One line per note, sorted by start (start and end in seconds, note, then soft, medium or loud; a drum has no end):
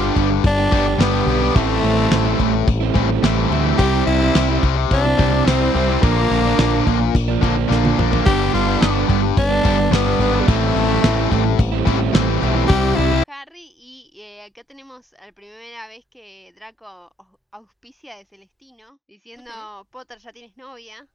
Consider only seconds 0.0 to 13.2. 0.00 0.30 G2 medium
0.00 0.30 D3 medium
0.00 0.15 G3 medium
0.00 1.52 G3 medium
0.00 0.15 B3 medium
0.00 1.53 B3 medium
0.00 0.15 D4 medium
0.00 1.52 D4 medium
0.00 0.16 D4 medium
0.00 0.16 F4 loud
0.00 0.17 G4 medium
0.00 1.53 B4 medium
0.04 0.16 G3 medium
0.04 0.16 B3 medium
0.15 0.38 G1 medium
0.15 0.31 G3 medium
0.15 0.30 B3 medium
0.15 0.29 D4 medium
0.15 0.30 G4 medium
0.15 muted overdriven electric guitar stroke soft
0.15 kick medium
0.15 crash medium
0.30 muted distorted electric guitar stroke soft
0.44 0.66 G1 loud
0.44 1.03 D4 loud
0.44 kick loud
0.44 crash medium
0.58 0.71 G3 medium
0.58 0.71 B3 medium
0.58 0.72 D4 medium
0.58 0.74 G4 medium
0.72 0.94 G1 medium
0.72 1.00 G3 medium
0.72 1.00 B3 medium
0.72 1.00 D4 medium
0.72 1.01 G4 medium
0.72 kick loud
0.72 crash medium
0.86 muted distorted electric guitar stroke medium
0.98 1.21 G1 medium
0.98 1.41 G2 loud
0.98 1.42 D3 loud
0.98 1.15 G3 loud
0.98 1.14 B3 loud
0.98 1.57 B3 medium
0.98 1.13 D4 loud
0.98 1.13 G4 loud
0.98 snare loud
0.98 crash medium
1.13 1.27 G3 medium
1.13 1.27 B3 medium
1.13 1.28 D4 medium
1.13 1.29 G4 medium
1.26 1.49 B1 medium
1.26 1.43 G3 medium
1.26 1.42 B3 medium
1.26 1.41 D4 medium
1.26 1.41 G4 medium
1.26 crash medium
1.41 1.56 G3 medium
1.41 1.55 B3 medium
1.41 1.54 D4 medium
1.41 1.58 G4 medium
1.55 1.78 A1 loud
1.55 2.10 A2 loud
1.55 1.83 E3 medium
1.55 2.67 A3 loud
1.55 1.83 A3 medium
1.55 3.76 C4 medium
1.55 1.85 C4 loud
1.55 3.77 E4 medium
1.55 1.86 E4 loud
1.55 kick loud
1.55 crash medium
1.83 2.05 A1 medium
1.83 2.11 E3 medium
1.83 1.99 A3 medium
1.83 1.99 C4 medium
1.83 1.97 E4 medium
1.83 crash medium
1.97 2.11 A3 medium
1.97 2.13 C4 medium
1.97 2.13 E4 medium
2.11 2.33 A1 medium
2.11 2.53 A2 medium
2.11 2.39 E3 medium
2.11 2.26 A3 medium
2.11 2.26 C4 medium
2.11 2.25 E4 loud
2.11 snare loud
2.11 crash medium
2.25 2.39 A3 medium
2.25 2.40 C4 medium
2.25 2.40 E4 medium
2.39 2.62 A1 medium
2.39 2.53 E3 medium
2.39 2.53 A3 medium
2.39 2.52 C4 medium
2.39 2.52 E4 medium
2.39 muted overdriven electric guitar stroke medium
2.39 kick medium
2.39 crash medium
2.53 muted distorted electric guitar stroke soft
2.67 2.89 A1 medium
2.67 kick loud
2.67 crash medium
2.81 2.95 A3 medium
2.81 2.96 C4 medium
2.81 2.96 E4 medium
2.95 3.17 A1 medium
2.95 3.23 E3 medium
2.95 3.23 A3 medium
2.95 3.24 C4 medium
2.95 3.24 E4 medium
2.95 kick medium
2.95 crash medium
3.09 muted distorted electric guitar stroke medium
3.23 3.45 A1 loud
3.23 3.65 A2 loud
3.23 3.49 E3 loud
3.23 3.37 A3 loud
3.23 3.36 C4 loud
3.23 3.35 E4 loud
3.23 snare loud
3.23 crash medium
3.36 3.50 A3 medium
3.36 3.51 C4 medium
3.36 3.52 E4 medium
3.50 3.73 D2 medium
3.50 3.77 E3 medium
3.50 3.67 A3 medium
3.50 3.65 C4 medium
3.50 3.64 E4 loud
3.50 crash medium
3.65 3.79 A3 medium
3.65 3.78 C4 medium
3.65 3.77 E4 medium
3.78 4.01 C2 medium
3.78 4.05 C3 medium
3.78 5.99 G3 medium
3.78 4.06 G3 medium
3.78 6.00 C4 medium
3.78 4.07 C4 loud
3.78 5.99 E4 medium
3.78 4.08 E4 loud
3.78 4.04 G4 loud
3.78 5.99 C5 medium
3.78 kick loud
3.78 crash medium
4.06 4.29 C2 medium
4.06 4.33 C3 medium
4.06 4.22 G3 medium
4.06 4.21 C4 medium
4.06 4.58 E4 loud
4.06 4.19 E4 medium
4.06 crash medium
4.21 4.34 G3 medium
4.21 4.35 C4 medium
4.21 4.35 E4 medium
4.34 4.57 C2 medium
4.34 4.62 C3 medium
4.34 4.50 G3 medium
4.34 4.49 C4 medium
4.34 4.48 E4 loud
4.34 snare loud
4.34 crash medium
4.49 4.62 G3 medium
4.49 4.63 C4 medium
4.49 4.63 E4 medium
4.62 4.85 C2 medium
4.62 5.04 C3 medium
4.62 4.76 G3 medium
4.62 4.76 C4 medium
4.62 4.75 E4 medium
4.62 muted overdriven electric guitar stroke soft
4.62 kick medium
4.62 crash medium
4.76 muted distorted electric guitar stroke medium
4.91 5.13 C2 loud
4.91 5.44 D4 loud
4.91 kick loud
4.91 crash medium
5.05 5.19 G3 soft
5.05 5.20 C4 medium
5.05 5.21 E4 medium
5.19 5.41 C2 medium
5.19 5.46 C3 medium
5.19 5.47 G3 medium
5.19 5.48 C4 medium
5.19 5.48 E4 medium
5.19 kick loud
5.19 crash medium
5.32 muted distorted electric guitar stroke medium
5.46 5.68 C2 medium
5.46 5.74 C3 loud
5.46 5.63 G3 loud
5.46 6.04 C4 medium
5.46 5.62 C4 loud
5.46 5.60 E4 loud
5.46 snare loud
5.46 crash medium
5.62 5.75 G3 medium
5.62 5.76 C4 medium
5.62 5.77 E4 medium
5.75 5.97 C2 loud
5.75 6.01 C3 medium
5.75 5.91 G3 medium
5.75 5.89 C4 medium
5.75 5.88 E4 medium
5.75 crash medium
5.89 6.02 G3 medium
5.89 6.01 C4 medium
5.89 6.01 E4 medium
6.01 6.25 A#1 medium
6.01 6.58 A#2 medium
6.01 6.30 D3 loud
6.01 8.22 F3 medium
6.01 6.31 F3 loud
6.01 8.22 A#3 medium
6.01 7.14 A#3 loud
6.01 6.32 A#3 loud
6.01 8.22 D4 medium
6.01 8.22 A#4 medium
6.01 kick loud
6.01 crash medium
6.06 6.33 D4 loud
6.30 6.52 A#1 medium
6.30 6.59 D3 medium
6.30 6.47 F3 medium
6.30 6.46 A#3 medium
6.30 6.45 D4 medium
6.30 crash medium
6.45 6.60 F3 medium
6.45 6.60 A#3 medium
6.45 6.62 D4 medium
6.58 6.80 A#1 medium
6.58 7.00 A#2 medium
6.58 6.86 D3 loud
6.58 6.75 F3 medium
6.58 6.74 A#3 medium
6.58 6.73 D4 loud
6.58 snare loud
6.58 crash medium
6.73 6.86 F3 medium
6.73 6.87 A#3 medium
6.73 6.88 D4 medium
6.86 7.09 A#1 medium
6.86 6.99 D3 medium
6.86 6.99 F3 medium
6.86 6.99 A#3 medium
6.86 6.99 D4 medium
6.86 muted overdriven electric guitar stroke soft
6.86 kick medium
6.86 crash medium
7.00 muted distorted electric guitar stroke medium
7.14 7.36 A#1 loud
7.14 kick loud
7.14 crash medium
7.28 7.42 F3 medium
7.28 7.43 A#3 medium
7.28 7.44 D4 medium
7.42 7.64 A#1 medium
7.42 7.70 D3 medium
7.42 7.70 F3 medium
7.42 7.71 A#3 medium
7.42 7.72 D4 medium
7.42 kick medium
7.42 crash medium
7.55 muted distorted electric guitar stroke soft
7.70 7.92 A#1 medium
7.70 8.11 A#2 loud
7.70 7.96 D3 loud
7.70 7.86 F3 loud
7.70 7.84 A#3 loud
7.70 7.83 D4 loud
7.70 snare medium
7.84 7.97 F3 medium
7.84 7.98 A#3 medium
7.84 7.99 D4 medium
7.84 high tom medium
7.97 8.20 A#1 medium
7.97 8.23 D3 medium
7.97 8.14 F3 medium
7.97 8.13 A#3 medium
7.97 8.11 D4 medium
7.97 mid tom medium
8.13 8.25 F3 medium
8.13 8.25 A#3 medium
8.13 8.24 D4 medium
8.13 floor tom medium
8.24 8.48 G1 medium
8.24 8.80 G2 loud
8.24 8.52 D3 loud
8.24 10.45 G3 medium
8.24 8.54 G3 loud
8.24 10.45 B3 medium
8.24 8.54 B3 loud
8.24 10.45 D4 medium
8.24 8.51 G4 loud
8.24 10.45 B4 medium
8.24 kick loud
8.24 crash medium
8.28 8.55 D4 loud
8.54 8.75 G1 medium
8.54 8.80 D3 medium
8.54 8.69 G3 medium
8.54 8.67 B3 medium
8.54 8.66 D4 medium
8.54 9.05 F4 loud
8.54 crash medium
8.67 8.82 G3 medium
8.67 8.81 B3 medium
8.67 8.82 D4 medium
8.81 9.03 G1 medium
8.81 9.22 G2 medium
8.81 9.07 D3 medium
8.81 8.97 G3 medium
8.81 8.95 B3 medium
8.81 8.93 D4 loud
8.81 snare loud
8.81 crash medium
8.95 9.08 G3 medium
8.95 9.07 B3 medium
8.95 9.07 D4 medium
9.07 9.31 G1 medium
9.07 9.22 D3 medium
9.07 9.23 G3 medium
9.07 9.21 B3 medium
9.07 9.21 D4 medium
9.07 muted overdriven electric guitar stroke soft
9.07 kick medium
9.07 crash medium
9.22 muted distorted electric guitar stroke medium
9.37 9.59 G1 loud
9.37 9.94 D4 loud
9.37 kick loud
9.37 crash medium
9.49 9.64 G3 soft
9.49 9.65 B3 medium
9.49 9.65 D4 medium
9.64 9.87 G1 medium
9.64 9.91 D3 medium
9.64 9.93 G3 medium
9.64 9.92 B3 medium
9.64 9.93 D4 medium
9.64 kick medium
9.64 crash medium
9.78 muted distorted electric guitar stroke medium
9.91 10.13 G1 medium
9.91 10.33 G2 loud
9.91 10.18 D3 loud
9.91 10.08 G3 loud
9.91 10.42 B3 loud
9.91 10.06 B3 loud
9.91 10.04 D4 loud
9.91 snare loud
9.91 crash medium
10.06 10.20 G3 medium
10.06 10.20 B3 medium
10.06 10.20 D4 medium
10.19 10.41 G#1 medium
10.19 10.46 D3 medium
10.19 10.35 G3 medium
10.19 10.33 B3 medium
10.19 10.32 D4 medium
10.19 crash medium
10.33 10.48 G3 soft
10.33 10.46 B3 medium
10.33 10.45 D4 medium
10.41 10.50 G3 medium
10.47 10.70 A1 loud
10.47 11.02 A2 medium
10.47 10.75 E3 loud
10.47 12.68 G3 medium
10.47 10.75 A3 loud
10.47 11.59 A3 loud
10.47 12.68 C4 medium
10.47 10.76 C4 loud
10.47 12.68 E4 medium
10.47 10.77 E4 loud
10.47 12.68 A4 medium
10.47 kick loud
10.47 crash medium
10.75 10.97 A1 medium
10.75 11.03 E3 medium
10.75 10.90 A3 medium
10.75 10.90 C4 medium
10.75 10.88 E4 medium
10.75 crash medium
10.89 11.03 A3 medium
10.89 11.05 C4 medium
10.89 11.05 E4 medium
11.03 11.26 A1 medium
11.03 11.45 A2 medium
11.03 11.30 E3 medium
11.03 11.18 A3 medium
11.03 11.17 C4 medium
11.03 11.16 E4 medium
11.03 snare loud
11.03 crash medium
11.16 11.30 A3 medium
11.16 11.31 C4 medium
11.16 11.31 E4 medium
11.30 11.53 A1 medium
11.30 11.44 E3 medium
11.30 11.44 A3 medium
11.30 11.43 C4 medium
11.30 11.43 E4 medium
11.30 muted overdriven electric guitar stroke soft
11.30 kick medium
11.30 crash medium
11.44 muted distorted electric guitar stroke medium
11.59 11.81 A1 loud
11.59 kick loud
11.59 crash medium
11.72 11.86 A3 medium
11.72 11.87 C4 medium
11.72 11.88 E4 medium
11.86 12.09 A1 loud
11.86 12.13 E3 medium
11.86 12.14 A3 medium
11.86 12.15 C4 medium
11.86 12.15 E4 medium
11.86 kick medium
11.86 crash medium
11.99 muted distorted electric guitar stroke soft
12.14 12.36 A1 medium
12.14 12.56 A2 loud
12.14 12.41 E3 loud
12.14 12.29 A3 loud
12.14 12.28 C4 loud
12.14 12.27 E4 loud
12.14 snare loud
12.14 crash medium
12.28 12.42 A3 medium
12.28 12.43 C4 medium
12.28 12.44 E4 medium
12.42 12.64 B1 medium
12.42 12.68 E3 medium
12.42 12.57 A3 medium
12.42 12.56 C4 medium
12.42 12.54 E4 medium
12.42 crash medium
12.55 12.69 A3 medium
12.55 12.69 C4 medium
12.55 12.68 E4 medium
12.68 12.92 C2 loud
12.68 12.96 C3 medium
12.68 13.24 G3 medium
12.68 12.97 G3 loud
12.68 13.24 C4 medium
12.68 12.98 C4 loud
12.68 12.98 E4 loud
12.68 12.97 G4 loud
12.68 kick loud
12.68 crash medium
12.96 13.20 C2 medium
12.96 13.24 C3 medium
12.96 13.12 G3 medium
12.96 13.11 C4 medium
12.96 13.24 E4 loud
12.96 13.10 E4 medium
12.96 crash medium
13.11 13.24 G3 medium
13.11 13.24 C4 medium
13.11 13.24 E4 medium